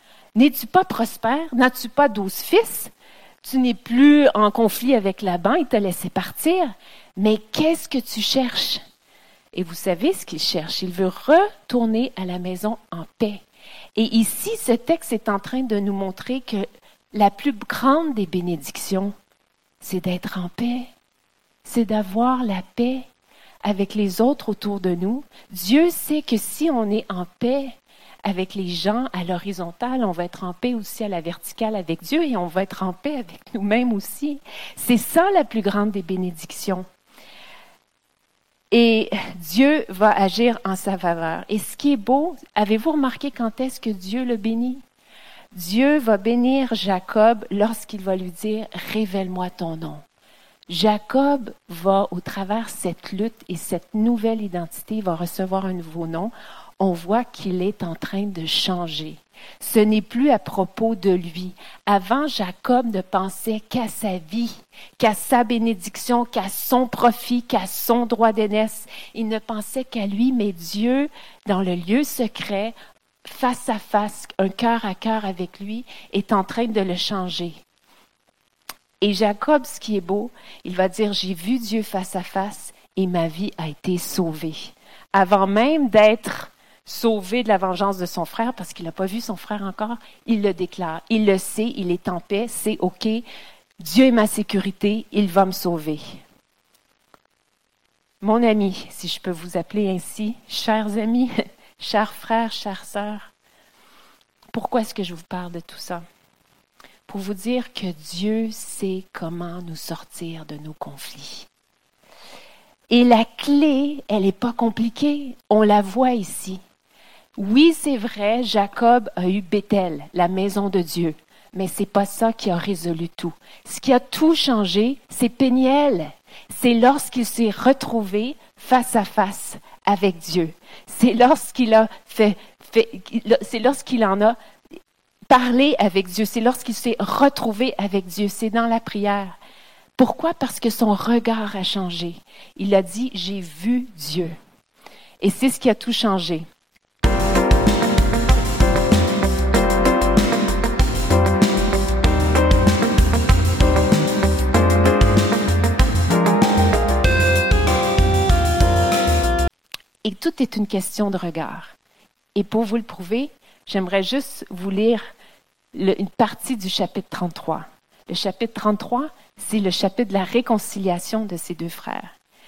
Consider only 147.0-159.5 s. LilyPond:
<<
  \new Staff \with { instrumentName = "Alto saxophone" } { \time 4/4 \key f \dorian \tempo 4 = 96 r1 | r1 | r1 | r1 |
c''8. aes'16 g'4 f'4. f'8 | }
  \new Staff \with { instrumentName = "Grand piano" } { \time 4/4 \key f \dorian << { r1 | r1 | r1 | r2 r8 bes''16 aes''16 <c'' g'' aes''>16 <bes' g''>16 <aes' f''>16 <f' d''>16~ |
<f' d''>16 r2. r8. | } \\ { <g c' f' c''>8 <g c' f' bes'>2 <g c' f' c''>4. | <g c' f' c''>8 <g c' f' c''>4.~ <g c' f' c''>16 r16 <g c' f' c''>4. | <g c' ees' c''>8 <g c' ees' c''>4.~ <g c' ees' c''>16 r16 <g c' ees' c''>4. | <aes d' f' c''>8 <d' f' aes' c''>4.~ <d' f' aes' c''>16 r16 <aes d' f' bes'>4. |
<fis g c' f' c''>4 <g c' f' c''>4. <g c' f' bes'>4. | } >> }
  \new Staff \with { instrumentName = "Clean electric guitar" } { \time 4/4 \key f \dorian bes16 r16 c'16 r8 bes16 r16 bes16 c'16 r8 g16 r8 g16 r16 | bes16 r16 c'16 r8 bes16 r16 bes16 c'16 r8 g16 r8 g16 r16 | bes16 r16 c'16 r8 bes16 r16 bes16 c'16 r8 g16 r8 g16 r16 | bes16 r16 c'16 r8 bes16 r16 bes16 c'16 r8 aes16 r8 aes16 r16 |
r1 | }
  \new Staff \with { instrumentName = "Analog synth bass" } { \clef bass \time 4/4 \key f \dorian f,,8. g,,8 r16 f,,8 g,,8 f,,8 f,16 r16 c,16 c,16 | f,,8. g,,8 r16 f,,8 r16 f,,16 f,8 r16 f,,16 aes,,16 bes,,16 | ees,8. f,8 r16 ees,8 f,8 ees,8 ees16 r16 ees,16 c,16 | f,8. g,8 r16 f,8 r16 f,16 f8 r16 f,16 bes,,16 c,16 |
f,8. ees,8 r16 f,8 ees,8 f,8 r16 ees,16 bes,,16 c,16 | }
  \new DrumStaff \with { instrumentName = "Drums" } \drummode { \time 4/4 <hh bd>16 hh16 hh16 <hh bd>16 sn16 hh16 <hh bd>16 hh16 <hh bd>16 hh16 <hh bd>16 hh16 sn16 hh16 hho16 hh16 | hh16 hh16 hh16 hh16 sn16 hh16 hh16 hh16 <hh bd>16 hh16 hh16 hh16 sn16 hh16 hho16 hh16 | <hh bd>16 hh16 hh16 <hh bd>16 sn16 hh16 <hh bd>16 hh16 <hh bd>16 hh16 <hh bd>16 hh16 sn16 hh16 hho16 hh16 | hh16 hh16 hh16 <hh bd>16 sn16 hh16 hh16 hh16 <hh bd>16 hh16 hh16 hh16 sn16 hh16 hh16 hh16 |
<hh bd>16 hh16 hh16 <hh bd>16 <hh ss>16 hh16 <hh bd>16 hh16 <hh bd>16 hh16 <hh bd>16 hh16 <hh ss>16 hh16 hh16 hh16 | }
>>